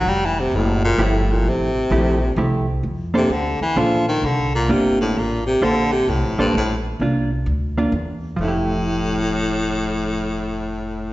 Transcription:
X:1
M:3/4
L:1/8
Q:"Swing" 1/4=130
K:F
V:1 name="Hollow-body jazz guitar"
z4 [F,A,EG]2- | [F,A,EG] z [F,A,EG] z [F,A,EG] z | z [B,DAc] z2 [B,DAc] z | z2 [B,DF]3 z |
[B,DAc] z2 [B,DAc] z2 | [B,DF] z2 [B,DF] z2 | [F,A,EG]6- | [F,A,EG]6 |]
V:2 name="Baritone saxophone" clef=bass
(3G, E, C, A,, B,, A,, B,, | C,4 z2 | z C, D, E, F, _E, | D, B,, C, A,, B,, C, |
D, C, A,, G,, A,, z | z6 | A,,6- | A,,6 |]
V:3 name="Upright bass" clef=bass
F,,,2 _G,,,2 =G,,,2 | A,,,2 B,,,2 C,,2 | F,,2 D,, z B,,,2 | C,,2 G,,,2 A,,,2 |
B,,,2 (3C,, B,,, A,,, B,,,2 | C,,2 D,,2 E,,2 | F,,,6- | F,,,6 |]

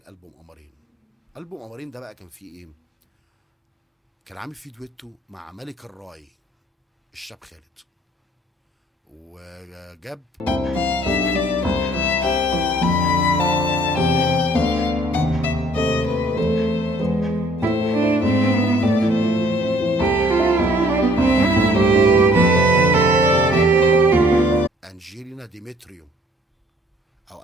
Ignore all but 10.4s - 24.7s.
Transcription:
X:1
M:2/4
L:1/16
Q:1/4=102
K:Am
V:1 name="Violin"
g2 f2 e2 d2 | c2 e2 g4 | b4 a4 | g4 f2 z2 |
^f2 e2 ^d2 B2 | c4 z4 | c4 e4 | d2 c6 |
A4 G4 | e4 c2 B2 | A4 c2 d2 | e2 c2 d4 |]
V:2 name="Grand piano"
[C,,CEe]4 [B,,,DGd]4 | C,,4 [CGe]4 | F,,4 [CFf]4 | [E,,CGc]4 [D,,B,Dd]4 |
^D,,4 [A,^B,A]4 | [E,,A,CA]4 [E,,^G,B,B]4 | (3A,,2 A,2 [Ec]2 (3^G,,2 B,2 [Ee]2 | (3A,,2 E,2 F,2 (3E,2 C2 E,2 |
(3C,,2 C2 [Ee]2 (3B,,,2 D2 [Gd]2 | (3C,,2 G,,2 A,,2 (3G,,2 E2 G,,2 | (3F,,2 C,2 D,2 (3C,2 C2 C,2 | (3E,,2 C2 [Gc]2 (3D,,2 B,2 [Bd]2 |]
V:3 name="Cello"
z2 E,2 z2 G,2 | z2 E,2 z2 E,2 | D,8 | C,2 C,2 D,4 |
^B,,4 B,,4 | A,4 ^G,2 z2 | E2 D2 C2 B,2 | A,6 z2 |
G2 F2 E2 D B, | C2 E2 G4 | B4 A4 | G4 F2 z2 |]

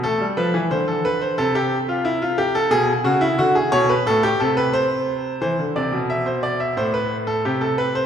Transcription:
X:1
M:4/4
L:1/16
Q:1/4=89
K:Am
V:1 name="Grand piano"
A2 B2 c A B c A G2 F E F G A | ^G2 ^F E F G ^c B A =G A B =c4 | c2 d2 e c d e c B2 A G A B c |]
V:2 name="Grand piano" clef=bass
A, G, F, E, D,4 C,8 | B,,2 ^C,2 D,2 B,,2 A,,2 =C,6 | E, D, C, B,,4- B,, A,,4 C,4 |]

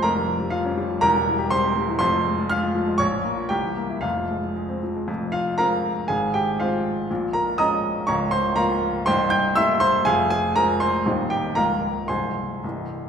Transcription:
X:1
M:2/4
L:1/16
Q:1/4=120
K:Fm
V:1 name="Grand piano"
[Bb]4 [Ff]2 z2 | [Bb]4 [cc']4 | [cc']4 [ff']4 | [dd']4 [Gg]4 |
[Ff]6 z2 | z2 [Ff]2 [Bfb]4 | [Afa]2 [Gg]2 [Fcf]4 | z2 [Bb]2 [ebe']4 |
[dbd']2 [cc']2 [Bfb]4 | [cgc']2 [gg']2 [=ec'=e']2 [cc']2 | [Afa]2 [Aa]2 [Bb]2 [cc']2 | z2 [Gg]2 [Bfb]4 |
[cac']6 z2 |]
V:2 name="Grand piano" clef=bass
[F,,,F,,] G, F, G, F, D G, F, | [=E,,,=E,,] G, =E, G G, C G, E, | [F,,,F,,] F, A, F A, F F, A, | B,,, F, B, F C,, =E, B, =E |
[F,,,F,,] F, A, F, A, C F, A, | [F,,,F,,]4 [F,A,C]4 | [A,,,A,,]4 [F,A,C]4 | [B,,,B,,]4 [F,A,D]4 |
[D,,,D,,]4 [F,B,F]4 | [C,,,C,,]4 [G,B,=E]4 | [F,,,F,,]4 [F,A,C]4 | [E,,,E,,G,CE]4 [D,,,D,,F,B,F]4 |
[C,,,C,,F,A,F]4 [C,,,C,,=E,G,G]4 |]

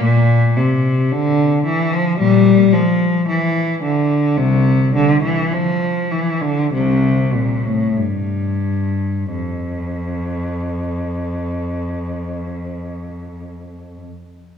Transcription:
X:1
M:4/4
L:1/16
Q:1/4=49
K:F
V:1 name="Cello" clef=bass
B,,2 C,2 D,2 E, F, [B,,G,]2 F,2 E,2 D,2 | [C,,C,]2 D, E, F,2 E, D, [C,,C,]2 B,, A,, G,,4 | F,,16 |]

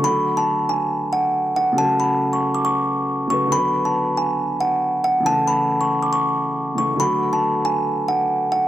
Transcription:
X:1
M:4/4
L:1/16
Q:1/4=138
K:Dlyd
V:1 name="Kalimba"
b3 a3 g4 f4 f2 | a2 b3 c'2 d' c'6 c'2 | b3 a3 g4 f4 f2 | a2 b3 c'2 d' c'6 c'2 |
b3 a3 g4 f4 f2 |]
V:2 name="Grand piano"
[D,F,A,FA]16 | [C,F,A,FA]12- [C,F,A,FA]2 [C,F,A,FB]2 | [D,F,B,FB]16 | [C,E,A,EA]12- [C,E,A,EA]2 [C,E,A,EA]2 |
[D,F,A,FA]16 |]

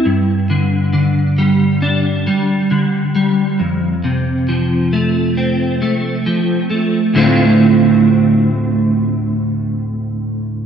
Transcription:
X:1
M:4/4
L:1/8
Q:1/4=68
K:Dm
V:1 name="Clean electric guitar" clef=bass
G,, D, D, G, D G, D, G, | F,, C, F, A, C A, F, A, | [D,,A,,D,A,CF]8 |]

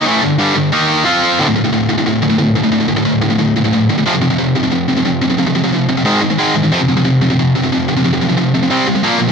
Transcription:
X:1
M:4/4
L:1/16
Q:1/4=180
K:Dphr
V:1 name="Distorted electric guitar" clef=bass
[A,,=E,A,]2 [G,,D,]2 [G,,D,G,]2 [G,,D,]2 [_E,B,E]4 [F,CF]4 | [D,,A,,D,] [D,,A,,] [D,,A,,] [D,,A,,] [D,,A,,]2 [D,,A,,] [D,,A,,] [D,,A,,]2 [D,,A,,] [D,,A,,] [D,,A,,]2 [D,,A,,] [D,,A,,] | [D,,A,,] [D,,A,,] [D,,A,,] [D,,A,,] [D,,A,,]2 [D,,A,,] [D,,A,,] [D,,A,,]2 [D,,A,,] [D,,A,,] [D,,A,,]2 [D,,A,,] [D,,A,,] | [F,,C,F,] [F,,C,] [F,,C,] [F,,C,] [F,,C,]2 [F,,C,] [F,,C,] [F,,C,]2 [F,,C,] [F,,C,] [F,,C,]2 [F,,C,] [F,,C,] |
[F,,C,] [F,,C,] [F,,C,] [F,,C,] [F,,C,]2 [F,,C,] [F,,C,] [^G,,^D,^G,]2 [G,,D,] [G,,D,] [G,,D,G,]2 [G,,D,] [G,,D,] | [F,,C,F,] [F,,C,] [F,,C,] [F,,C,] [F,,C,]2 [F,,C,] [F,,C,] [F,,C,]2 [F,,C,] [F,,C,] [F,,C,]2 [F,,C,] [F,,C,] | [F,,C,] [F,,C,] [F,,C,] [F,,C,] [F,,C,]2 [F,,C,] [F,,C,] [C,G,C]2 [C,G,] [C,G,] [B,,F,B,]2 [B,,F,] [B,,F,] |]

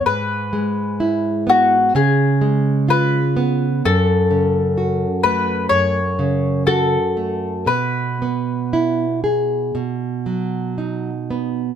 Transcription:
X:1
M:4/4
L:1/8
Q:1/4=63
K:E
V:1 name="Mandolin"
B3 F G2 B2 | A3 B c2 A2 | B6 z2 |]
V:2 name="Nylon-string guitar"
G,, G, E B, C, G, ^E B, | F,, C, F A, F,, C, F A, | B,, B, E G B,, F, D B, |]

